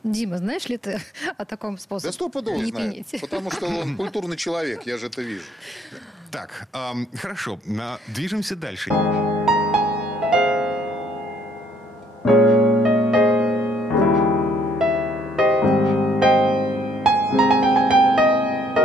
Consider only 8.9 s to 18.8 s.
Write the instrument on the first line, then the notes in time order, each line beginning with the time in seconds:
grand piano
Already playing: C5 D#5 G#5
8.90 F2 D#3 G#3 G#4
9.48 A#5
9.74 G#5
10.22 E5
10.32 G#4 C5 F5
12.25 A#2 G#3 A#3 F4 C#5
12.29 C#4 G#4
12.85 D#5
13.13 G#4 C5 D#5
13.90 D#2 C#3
13.97 G3 E4
14.81 E5
15.38 G4 C5 D#5
15.62 G#2 D#3 G3 C4
16.22 C5 D#5 G5
17.06 G#5
17.31 C3 G#3 C4
17.39 A#5
17.51 G#5
17.63 G5
17.76 G#5
17.91 G5
18.18 D#5
18.76 F#4 A#4 D#5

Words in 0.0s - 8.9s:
Дима, знаешь ли ты о таком способе? Да стопудово не знаю. пьянеть? Потому что он культурный человек, я же это вижу. Так, ам, хорошо. А, Движемся дальше.